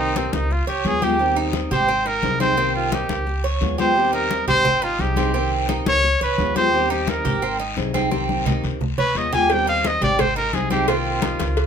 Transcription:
Already playing: upright bass C2, steel-string acoustic guitar C3 D#3 A#3 C4 G4, cuban tres C4
0.00 trumpet D#4
0.15 steel-string acoustic guitar D#3 A#3 C4 G4, trumpet C4, cuban tres D#4, high conga, short guiro
0.33 upright bass C#2, trumpet D#4, high conga, short guiro
0.50 trumpet F4, muted steel-string acoustic guitar stroke, high conga, long guiro
0.67 upright bass C#2, trumpet G4, cuban tres C#5, high conga
0.85 upright bass D#2, steel-string acoustic guitar G#3 B3 F4 G#4, trumpet G#4, high conga, short guiro
1.02 steel-string acoustic guitar G#3 B3 F4 G#4, cuban tres G4, trumpet G4, high conga, short guiro
1.19 steel-string acoustic guitar D#3 G3 C4 G4, high conga, long guiro
1.36 cuban tres D#4, high conga
1.53 steel-string acoustic guitar D#3 G3 C4 G4, high conga, short guiro
1.71 upright bass G#1, cuban tres G4, trumpet C5, high conga, low conga, short guiro
1.88 cuban tres C4, muted steel-string acoustic guitar stroke, high conga, long guiro
2.06 cuban tres D#4, trumpet A#4, high conga
2.22 upright bass C2, steel-string acoustic guitar G3 C4 D#4 G#4, high conga, short guiro
2.40 steel-string acoustic guitar G3 C4 D#4 G#4, cuban tres C4, trumpet C5, high conga, short guiro
2.56 steel-string acoustic guitar C3 D#3 A#3 C4 G4, cuban tres C4, high conga, long guiro
2.75 trumpet F4, high conga
2.91 steel-string acoustic guitar D#3 A#3 C4 G4, cuban tres D#4, trumpet G4, high conga, short guiro
3.09 upright bass C#2, high conga, short guiro
3.26 muted steel-string acoustic guitar stroke, high conga, long guiro
3.44 cuban tres C#5, high conga
3.61 upright bass D#2, steel-string acoustic guitar G#3 B3 F4 G#4, high conga, short guiro
3.78 steel-string acoustic guitar G#3 B3 F4 G#4, cuban tres G4, trumpet C5, high conga, short guiro
3.96 steel-string acoustic guitar D#3 G3 C4 G4, high conga, long guiro
4.13 cuban tres D#4, trumpet A#4, high conga
4.30 steel-string acoustic guitar D#3 G3 C4 G4, high conga, short guiro
4.47 upright bass G#1, cuban tres G4, trumpet C5, high conga, low conga, short guiro
4.65 cuban tres C4, muted steel-string acoustic guitar stroke, high conga, low conga, long guiro
4.82 cuban tres D#4, trumpet F4, high conga
4.99 upright bass C2, steel-string acoustic guitar G3 C4 D#4 G#4, trumpet G4, high conga, short guiro
5.16 steel-string acoustic guitar G3 C4 D#4 G#4, cuban tres C4, high conga, short guiro
5.34 steel-string acoustic guitar C3 D#3 A#3 C4 G4, cuban tres C4, high conga, long guiro
5.52 high conga
5.69 steel-string acoustic guitar D#3 A#3 C4 G4, cuban tres D#4, high conga, short guiro
5.86 upright bass C#2, trumpet C#5, high conga, short guiro
6.03 muted steel-string acoustic guitar stroke, high conga, long guiro
6.21 upright bass C#2, trumpet B4, cuban tres C#5, high conga
6.38 upright bass D#2, steel-string acoustic guitar G#3 B3 F4 G#4, high conga, short guiro
6.55 steel-string acoustic guitar G#3 B3 F4 G#4, cuban tres G4, trumpet C5, high conga, short guiro
6.72 steel-string acoustic guitar D#3 G3 C4 G4, high conga, long guiro
6.90 cuban tres D#4, trumpet G4, high conga
7.08 steel-string acoustic guitar D#3 G3 C4 G4, trumpet A#4, high conga, short guiro
7.25 upright bass G#1, cuban tres G4, high conga, low conga, short guiro
7.42 cuban tres C4, muted steel-string acoustic guitar stroke, long guiro
7.59 cuban tres D#4, high conga
7.77 upright bass C2, steel-string acoustic guitar G3 C4 D#4 G#4, high conga, short guiro
7.94 steel-string acoustic guitar G3 C4 D#4 G#4, cuban tres C4, high conga, short guiro
8.10 steel-string acoustic guitar C3 D#3 A#3 C4 G4, cuban tres C4, high conga, long guiro
8.29 high conga
8.46 steel-string acoustic guitar D#3 A#3 C4 G4, cuban tres D#4, low conga, short guiro
8.63 upright bass C#2, low conga, short guiro
8.80 muted steel-string acoustic guitar stroke, low conga, long guiro
8.98 upright bass C#2, trumpet B4, cuban tres C#5, low conga
9.15 upright bass D#2, steel-string acoustic guitar G#3 B3 F4 G#4, trumpet D#5, short guiro
9.33 steel-string acoustic guitar G#3 B3 F4 G#4, cuban tres G4, trumpet G#5, low conga, short guiro
9.50 steel-string acoustic guitar D#3 G3 C4 G4, trumpet G5, cowbell, high conga, long guiro
9.67 cuban tres D#4, trumpet F5, high conga
9.84 steel-string acoustic guitar D#3 G3 C4 G4, trumpet D#5, cowbell, high conga, short guiro
10.01 upright bass G#1, cuban tres G4, trumpet D5, cowbell, high conga, low conga, short guiro
10.19 cuban tres C4, trumpet C5, muted steel-string acoustic guitar stroke, cowbell, high conga, low conga, long guiro
10.36 cuban tres D#4, trumpet A#4, high conga
10.53 upright bass C2, steel-string acoustic guitar G3 C4 D#4 G#4, trumpet G#4, cowbell, high conga, short guiro
10.70 steel-string acoustic guitar G3 C4 D#4 G#4, cuban tres C4, trumpet G4, high conga, short guiro
10.88 steel-string acoustic guitar C3 D#3 A#3 C4 G4, cuban tres C4, trumpet F4, cowbell, high conga, long guiro
11.05 high conga
11.22 steel-string acoustic guitar D#3 A#3 C4 G4, cuban tres D#4, cowbell, high conga, short guiro
11.40 upright bass C#2, cowbell, high conga, short guiro
11.57 muted steel-string acoustic guitar stroke, cowbell, high conga, long guiro

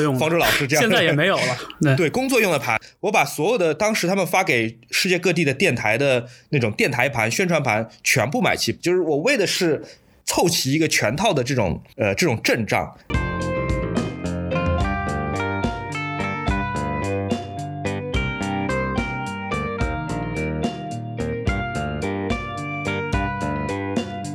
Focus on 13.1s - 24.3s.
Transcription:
13.13 picked electric bass F1, clean electric guitar F2 F3 C4 D#4 A4 C5 D5, kick, closed hi-hat
13.40 clean electric guitar A#3 C5, closed hi-hat
13.55 picked electric bass C2, clean electric guitar C4
13.68 clean electric guitar D#4, kick, closed hi-hat
13.82 picked electric bass A1
13.95 clean electric guitar C3 D#5, snare, closed hi-hat
14.24 picked electric bass F2, clean electric guitar D#4, closed hi-hat
14.51 picked electric bass F2, clean electric guitar A#3 C5, high tom
14.55 clean electric guitar F4
14.65 clean electric guitar C4, floor tom
14.78 clean electric guitar G2 F5, picked electric bass G2, kick, closed hi-hat
14.85 clean electric guitar G4
15.07 picked electric bass D2, clean electric guitar F4, closed hi-hat
15.34 picked electric bass G2, clean electric guitar G3 A#4, closed hi-hat
15.40 clean electric guitar A#4
15.63 clean electric guitar F5, kick, snare, closed hi-hat
15.89 clean electric guitar D3, closed hi-hat
15.95 clean electric guitar A4
16.18 picked electric bass G2, clean electric guitar A#3 A#4, closed hi-hat
16.24 clean electric guitar A4
16.46 clean electric guitar G2 F5, picked electric bass G2, kick, closed hi-hat
16.51 clean electric guitar B4
16.75 picked electric bass D2, clean electric guitar F4, closed hi-hat
17.01 picked electric bass G2, clean electric guitar G3 B4, closed hi-hat
17.30 clean electric guitar F5, snare, closed hi-hat
17.57 clean electric guitar D3, closed hi-hat
17.85 picked electric bass G2, clean electric guitar B3 B4, closed hi-hat
18.13 picked electric bass C2, clean electric guitar C3 G3 A#3 D4 G4 A#4 G5, kick, closed hi-hat
18.41 picked electric bass G2, clean electric guitar D4, closed hi-hat
18.69 picked electric bass C2, clean electric guitar G3 C5, closed hi-hat
18.96 clean electric guitar A#4 G5, kick, snare, closed hi-hat
19.26 clean electric guitar G2, closed hi-hat
19.51 picked electric bass D2, clean electric guitar A#3 A#4 D5, closed hi-hat
19.78 picked electric bass D#2, clean electric guitar D#3 A#4 F5, kick, closed hi-hat
20.07 picked electric bass A#1, clean electric guitar D4, closed hi-hat
20.22 clean electric guitar F4
20.35 picked electric bass D#2, clean electric guitar G3 A#4, closed hi-hat
20.63 clean electric guitar F5, snare, closed hi-hat
20.91 clean electric guitar A#2, closed hi-hat
21.19 picked electric bass D#2, clean electric guitar C4 A#4, closed hi-hat
21.45 clean electric guitar G2 G3 A#3 F4 A#4 F5, picked electric bass G2, kick, closed hi-hat
21.49 clean electric guitar F5
21.74 picked electric bass D2, clean electric guitar F4, closed hi-hat
22.02 picked electric bass G2, clean electric guitar G3 A#4, closed hi-hat
22.30 clean electric guitar D5 F5, kick, snare, closed hi-hat
22.57 clean electric guitar D3, closed hi-hat
22.85 picked electric bass G2, clean electric guitar A#3 A#4, closed hi-hat
23.12 clean electric guitar G2 B4 F5, picked electric bass G2, kick, closed hi-hat
23.41 picked electric bass D2, clean electric guitar D4, closed hi-hat
23.56 clean electric guitar F4
23.68 picked electric bass G2, clean electric guitar G3 B4, closed hi-hat
23.96 clean electric guitar F5, snare, closed hi-hat
24.24 clean electric guitar D3, closed hi-hat

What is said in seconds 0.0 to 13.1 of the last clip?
方舟老师这样的，现在也没有了。对，对工作用的盘，我把所有的当时他们发给世界各地的电台的那种电台盘、宣传盘全部买齐，就是我为的是凑齐一个全套的这种呃这种阵仗。